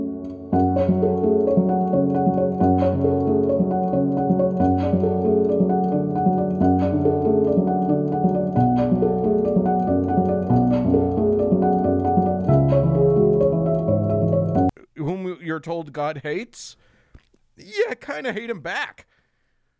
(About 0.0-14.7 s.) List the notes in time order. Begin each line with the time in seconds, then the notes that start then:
Already playing: F#2 F#3 A3 C#4 F#4
0.52 F#2 F#5
0.76 C#5
0.88 F#3
1.02 A4
1.23 A3 G#4
1.47 C#5
1.57 F#3
1.69 F#5
1.93 C#3 C#5
2.14 F#5
2.26 F#3
2.37 C#5
2.60 F#2 F#5
2.82 C#5
2.93 C#3
3.04 A4
3.27 A3 G#4
3.49 C#5
3.59 F#3
3.71 F#5
3.93 C#3 C#5
4.17 F#5
4.29 F#3
4.39 C#5
4.60 F#2 F#5
4.82 D5
4.93 F#3
5.03 A4
5.24 A3 G#4
5.49 D5
5.60 F#3
5.69 F#5
5.92 D3 D5
6.15 F#5
6.26 F#3
6.38 D5
6.60 F#2 F#5
6.82 D5
6.92 D3
7.05 A4
7.25 A3 G#4
7.47 D5
7.57 F#3
7.67 F#5
7.88 D3 D5
8.12 F#5
8.24 F#3
8.34 D5
8.56 B1 F#5
8.78 D5
8.91 F#3
9.02 A4
9.24 A3 G#4
9.45 D5
9.56 F#3
9.65 F#5
9.87 F#2 D5
10.08 F#5
10.17 F#3
10.28 D5
10.50 B1 F#5
10.70 D5
10.84 F#2
10.94 A4
11.17 A3 G#4
11.39 D5
11.52 F#3
11.62 F#5
11.84 F#2 D5
12.05 F#5
12.17 F#3
12.26 D5
12.48 C#2 E5
12.72 C#5
12.83 E3
12.95 G#4
13.16 G#3 F#4
13.40 C#5
13.52 E3
13.66 E5
13.88 G#2 C#5
14.09 E5
14.21 E3
14.32 C#5
14.55 F#2 F#5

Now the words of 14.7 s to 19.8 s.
whom you're told God hates, yeah, kind of hate him back.